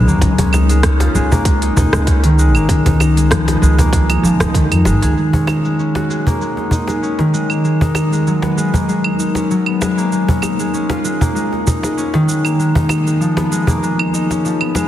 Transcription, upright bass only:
0.08 D#2
0.22 C#2
0.39 C#2
1.15 C#2
1.76 C#2
1.93 C#2
2.55 G#1
2.69 C#2
2.86 C#2
3.62 C#2
4.23 C#2
4.40 C#2
4.71 F2
4.85 G#1
5.02 C#2

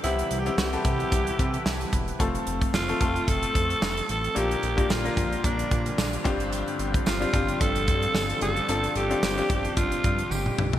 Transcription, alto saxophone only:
0.04 E4
0.40 G4
0.58 G4
2.75 F4
3.29 A4
4.11 A4
4.38 G4
4.92 F4
5.46 D4
7.06 F4
7.61 A4
8.42 A4
8.97 G4
9.77 F4
10.32 G4

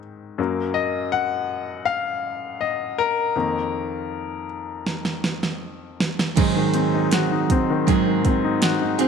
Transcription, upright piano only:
Already playing: G#2 D#3 C4
0.38 F#2 F#3 A#3
0.74 D#5
1.12 F#5
1.85 F5
2.61 D#5
2.98 A#4
3.36 F2 D#3 A#3
6.38 G#2
6.56 D#3
6.74 C4
6.94 D#4
7.13 F#4
7.32 D#4
7.52 C4
7.70 D#3
7.88 G#2
8.07 D#3
8.26 C4
8.45 D#4
8.63 F#4
8.82 D#4
9.01 C4

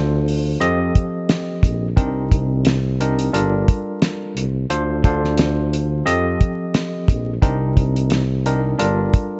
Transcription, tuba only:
Already playing: D2
0.61 F2
1.63 A#1
1.97 C2
3.33 G1
4.36 C2
4.70 D2
6.06 F2
7.08 A#1
7.42 C2
8.79 G1

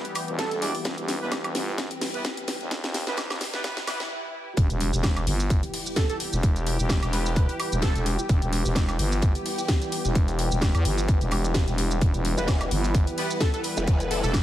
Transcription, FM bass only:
0.28 E1
0.51 E1
0.85 E1
0.98 E1
1.21 E1
1.55 G1
2.61 E1
3.07 E1
3.30 E1
4.57 E1
4.70 E1
4.93 E1
5.27 G1
6.33 E1
6.79 E1
7.03 E1
7.72 E1
7.95 E1
8.29 E1
8.42 E1
8.65 E1
8.99 G1
10.05 E1
10.52 E1
10.75 E2
10.85 G1
11.21 E1
11.68 E1
12.02 E1
12.14 E1
12.71 G1
14.24 E1

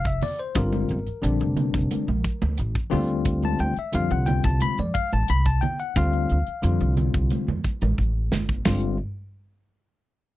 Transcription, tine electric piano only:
0.07 E5
0.23 D5
0.39 C5
0.55 D3 G3 C4 F4 A#4
1.22 D3 G3 C4 D4
2.90 D3 G3 C4 F4
3.45 A5
3.60 G5
3.79 E5
3.92 D3 G3 C4 F4 F5
4.12 F#5
4.26 G5
4.45 A5
4.62 B5
4.80 D5
4.94 F5
5.13 A5
5.30 B5
5.46 A5
5.61 G5
5.80 F#5
5.96 D3 G3 C4 F4 F5
6.62 D3 G3 C4 F4
8.65 D3 G3 C4 F4

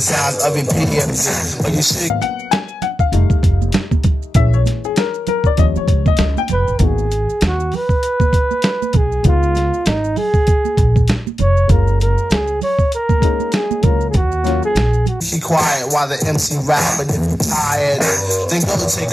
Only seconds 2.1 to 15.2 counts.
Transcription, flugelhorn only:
6.52 B4
6.78 A#4
6.85 G#4
7.46 F#4
7.75 B4
8.96 G#4
9.27 F4
9.87 D#4
10.18 G#4
11.40 C#5
11.71 A#4
12.02 A#4
12.32 G#4
12.63 C#5
12.95 A#4
13.55 G#4
13.84 A#4
14.10 G#4
14.16 F#4
14.65 G#4
15.08 F#4

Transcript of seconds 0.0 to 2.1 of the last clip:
sounds of EPMD. But you should